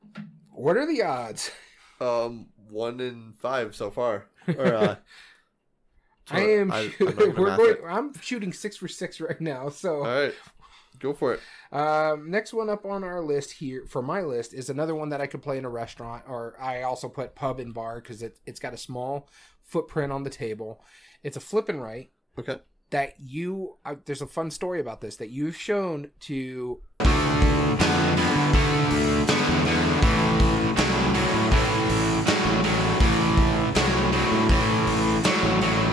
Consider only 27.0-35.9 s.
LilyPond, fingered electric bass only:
\new Staff \with { instrumentName = "Fingered electric bass" } { \clef bass \time 4/4 \key a \minor \tempo 4 = 80 d,4 f,8. d8. d,8 r16 e,8. | a,,4 c,8. a,8. a,,8 r16 a,,8. | a,,4 c,8. a,8. a,,8 r16 a,,8. | }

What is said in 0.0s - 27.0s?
What are the odds? Um, one in five so far, or uh, So I am. I, I'm we're going. I'm shooting six for six right now. So All right, go for it. Um, next one up on our list here for my list is another one that I could play in a restaurant, or I also put pub and bar because it, it's got a small footprint on the table. It's a flip and write Okay. that you. Uh, there's a fun story about this that you've shown to